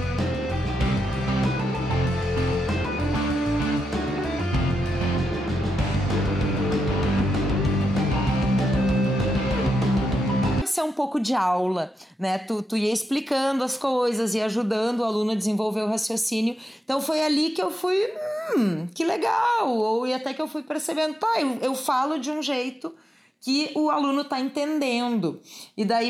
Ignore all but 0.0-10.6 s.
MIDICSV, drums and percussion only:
0, 0, Header, 1, 2, 480
1, 0, Start_track
1, 0, Tempo, 310398
1, 1253, Time_signature, 4, 2, 24, 8
1, 16417, End_track
2, 0, Start_track
2, 0, Title_t, "Drums"
2, 36, Note_on_c, 9, 49, 65
2, 191, Note_off_c, 9, 49, 0
2, 280, Note_on_c, 9, 49, 79
2, 287, Note_on_c, 9, 38, 108
2, 434, Note_off_c, 9, 49, 0
2, 442, Note_off_c, 9, 38, 0
2, 532, Note_on_c, 9, 49, 60
2, 686, Note_off_c, 9, 49, 0
2, 765, Note_on_c, 9, 49, 79
2, 919, Note_off_c, 9, 49, 0
2, 1008, Note_on_c, 9, 38, 64
2, 1163, Note_off_c, 9, 38, 0
2, 1244, Note_on_c, 9, 49, 89
2, 1244, Note_on_c, 9, 55, 79
2, 1252, Note_on_c, 9, 36, 117
2, 1399, Note_off_c, 9, 49, 0
2, 1399, Note_off_c, 9, 55, 0
2, 1407, Note_off_c, 9, 36, 0
2, 1501, Note_on_c, 9, 49, 67
2, 1655, Note_off_c, 9, 49, 0
2, 1742, Note_on_c, 9, 49, 84
2, 1896, Note_off_c, 9, 49, 0
2, 1982, Note_on_c, 9, 49, 59
2, 2137, Note_off_c, 9, 49, 0
2, 2212, Note_on_c, 9, 49, 84
2, 2219, Note_on_c, 9, 38, 113
2, 2366, Note_off_c, 9, 49, 0
2, 2374, Note_off_c, 9, 38, 0
2, 2464, Note_on_c, 9, 49, 58
2, 2619, Note_off_c, 9, 49, 0
2, 2701, Note_on_c, 9, 49, 77
2, 2855, Note_off_c, 9, 49, 0
2, 2948, Note_on_c, 9, 49, 56
2, 3103, Note_off_c, 9, 49, 0
2, 3198, Note_on_c, 9, 49, 84
2, 3353, Note_off_c, 9, 49, 0
2, 3437, Note_on_c, 9, 49, 64
2, 3592, Note_off_c, 9, 49, 0
2, 3671, Note_on_c, 9, 49, 85
2, 3826, Note_off_c, 9, 49, 0
2, 3912, Note_on_c, 9, 49, 61
2, 4067, Note_off_c, 9, 49, 0
2, 4151, Note_on_c, 9, 49, 84
2, 4159, Note_on_c, 9, 38, 113
2, 4305, Note_off_c, 9, 49, 0
2, 4313, Note_off_c, 9, 38, 0
2, 4396, Note_on_c, 9, 49, 64
2, 4551, Note_off_c, 9, 49, 0
2, 4632, Note_on_c, 9, 49, 85
2, 4787, Note_off_c, 9, 49, 0
2, 4876, Note_on_c, 9, 49, 95
2, 5031, Note_off_c, 9, 49, 0
2, 5106, Note_on_c, 9, 49, 85
2, 5260, Note_off_c, 9, 49, 0
2, 5349, Note_on_c, 9, 49, 69
2, 5504, Note_off_c, 9, 49, 0
2, 5592, Note_on_c, 9, 49, 88
2, 5746, Note_off_c, 9, 49, 0
2, 5830, Note_on_c, 9, 49, 63
2, 5984, Note_off_c, 9, 49, 0
2, 6065, Note_on_c, 9, 49, 83
2, 6073, Note_on_c, 9, 38, 113
2, 6220, Note_off_c, 9, 49, 0
2, 6228, Note_off_c, 9, 38, 0
2, 6305, Note_on_c, 9, 49, 60
2, 6460, Note_off_c, 9, 49, 0
2, 6547, Note_on_c, 9, 49, 79
2, 6702, Note_off_c, 9, 49, 0
2, 6794, Note_on_c, 9, 49, 57
2, 6949, Note_off_c, 9, 49, 0
2, 7029, Note_on_c, 9, 36, 120
2, 7031, Note_on_c, 9, 49, 76
2, 7183, Note_off_c, 9, 36, 0
2, 7186, Note_off_c, 9, 49, 0
2, 7276, Note_on_c, 9, 49, 60
2, 7431, Note_off_c, 9, 49, 0
2, 7509, Note_on_c, 9, 49, 81
2, 7663, Note_off_c, 9, 49, 0
2, 7748, Note_on_c, 9, 49, 60
2, 7903, Note_off_c, 9, 49, 0
2, 7995, Note_on_c, 9, 38, 67
2, 8149, Note_off_c, 9, 38, 0
2, 8229, Note_on_c, 9, 38, 63
2, 8384, Note_off_c, 9, 38, 0
2, 8470, Note_on_c, 9, 38, 90
2, 8624, Note_off_c, 9, 38, 0
2, 8716, Note_on_c, 9, 38, 86
2, 8871, Note_off_c, 9, 38, 0
2, 8945, Note_on_c, 9, 49, 90
2, 8945, Note_on_c, 9, 57, 114
2, 8951, Note_on_c, 9, 36, 115
2, 9100, Note_off_c, 9, 49, 0
2, 9100, Note_off_c, 9, 57, 0
2, 9106, Note_off_c, 9, 36, 0
2, 9192, Note_on_c, 9, 36, 89
2, 9192, Note_on_c, 9, 49, 68
2, 9346, Note_off_c, 9, 49, 0
2, 9347, Note_off_c, 9, 36, 0
2, 9431, Note_on_c, 9, 49, 85
2, 9438, Note_on_c, 9, 38, 112
2, 9585, Note_off_c, 9, 49, 0
2, 9593, Note_off_c, 9, 38, 0
2, 9674, Note_on_c, 9, 36, 86
2, 9678, Note_on_c, 9, 49, 63
2, 9829, Note_off_c, 9, 36, 0
2, 9832, Note_off_c, 9, 49, 0
2, 9912, Note_on_c, 9, 49, 82
2, 9914, Note_on_c, 9, 36, 100
2, 10067, Note_off_c, 9, 49, 0
2, 10069, Note_off_c, 9, 36, 0
2, 10152, Note_on_c, 9, 49, 62
2, 10306, Note_off_c, 9, 49, 0
2, 10387, Note_on_c, 9, 49, 79
2, 10395, Note_on_c, 9, 38, 108
2, 10542, Note_off_c, 9, 49, 0
2, 10550, Note_off_c, 9, 38, 0
2, 10630, Note_on_c, 9, 49, 60
2, 10632, Note_on_c, 9, 36, 83
2, 10784, Note_off_c, 9, 49, 0
2, 10786, Note_off_c, 9, 36, 0
2, 10867, Note_on_c, 9, 49, 83
2, 10871, Note_on_c, 9, 36, 94
2, 11022, Note_off_c, 9, 49, 0
2, 11026, Note_off_c, 9, 36, 0
2, 11112, Note_on_c, 9, 36, 85
2, 11118, Note_on_c, 9, 49, 61
2, 11267, Note_off_c, 9, 36, 0
2, 11273, Note_off_c, 9, 49, 0
2, 11352, Note_on_c, 9, 49, 82
2, 11359, Note_on_c, 9, 38, 114
2, 11506, Note_off_c, 9, 49, 0
2, 11514, Note_off_c, 9, 38, 0
2, 11591, Note_on_c, 9, 36, 87
2, 11591, Note_on_c, 9, 49, 62
2, 11746, Note_off_c, 9, 36, 0
2, 11746, Note_off_c, 9, 49, 0
2, 11829, Note_on_c, 9, 49, 82
2, 11830, Note_on_c, 9, 36, 97
2, 11984, Note_off_c, 9, 36, 0
2, 11984, Note_off_c, 9, 49, 0
2, 12072, Note_on_c, 9, 49, 60
2, 12227, Note_off_c, 9, 49, 0
2, 12310, Note_on_c, 9, 49, 89
2, 12318, Note_on_c, 9, 38, 109
2, 12465, Note_off_c, 9, 49, 0
2, 12473, Note_off_c, 9, 38, 0
2, 12547, Note_on_c, 9, 49, 61
2, 12549, Note_on_c, 9, 36, 83
2, 12701, Note_off_c, 9, 49, 0
2, 12704, Note_off_c, 9, 36, 0
2, 12790, Note_on_c, 9, 36, 95
2, 12794, Note_on_c, 9, 49, 91
2, 12944, Note_off_c, 9, 36, 0
2, 12948, Note_off_c, 9, 49, 0
2, 13028, Note_on_c, 9, 36, 88
2, 13037, Note_on_c, 9, 49, 69
2, 13183, Note_off_c, 9, 36, 0
2, 13192, Note_off_c, 9, 49, 0
2, 13272, Note_on_c, 9, 49, 88
2, 13280, Note_on_c, 9, 38, 116
2, 13427, Note_off_c, 9, 49, 0
2, 13435, Note_off_c, 9, 38, 0
2, 13504, Note_on_c, 9, 49, 68
2, 13506, Note_on_c, 9, 36, 88
2, 13659, Note_off_c, 9, 49, 0
2, 13661, Note_off_c, 9, 36, 0
2, 13743, Note_on_c, 9, 49, 83
2, 13746, Note_on_c, 9, 36, 96
2, 13898, Note_off_c, 9, 49, 0
2, 13901, Note_off_c, 9, 36, 0
2, 13981, Note_on_c, 9, 49, 65
2, 14136, Note_off_c, 9, 49, 0
2, 14222, Note_on_c, 9, 49, 83
2, 14230, Note_on_c, 9, 38, 113
2, 14376, Note_off_c, 9, 49, 0
2, 14384, Note_off_c, 9, 38, 0
2, 14462, Note_on_c, 9, 36, 87
2, 14462, Note_on_c, 9, 49, 61
2, 14616, Note_off_c, 9, 49, 0
2, 14617, Note_off_c, 9, 36, 0
2, 14703, Note_on_c, 9, 36, 103
2, 14706, Note_on_c, 9, 49, 85
2, 14857, Note_off_c, 9, 36, 0
2, 14860, Note_off_c, 9, 49, 0
2, 14939, Note_on_c, 9, 49, 61
2, 14941, Note_on_c, 9, 36, 89
2, 15094, Note_off_c, 9, 49, 0
2, 15096, Note_off_c, 9, 36, 0
2, 15178, Note_on_c, 9, 49, 87
2, 15186, Note_on_c, 9, 38, 118
2, 15333, Note_off_c, 9, 49, 0
2, 15340, Note_off_c, 9, 38, 0
2, 15417, Note_on_c, 9, 36, 92
2, 15422, Note_on_c, 9, 49, 63
2, 15571, Note_off_c, 9, 36, 0
2, 15576, Note_off_c, 9, 49, 0
2, 15652, Note_on_c, 9, 36, 104
2, 15654, Note_on_c, 9, 49, 78
2, 15806, Note_off_c, 9, 36, 0
2, 15809, Note_off_c, 9, 49, 0
2, 15884, Note_on_c, 9, 49, 59
2, 16039, Note_off_c, 9, 49, 0
2, 16127, Note_on_c, 9, 49, 85
2, 16135, Note_on_c, 9, 38, 109
2, 16282, Note_off_c, 9, 49, 0
2, 16289, Note_off_c, 9, 38, 0
2, 16366, Note_on_c, 9, 36, 88
2, 16368, Note_on_c, 9, 49, 65
2, 16417, Note_off_c, 9, 36, 0
2, 16417, Note_off_c, 9, 49, 0
2, 16417, End_track
0, 0, End_of_file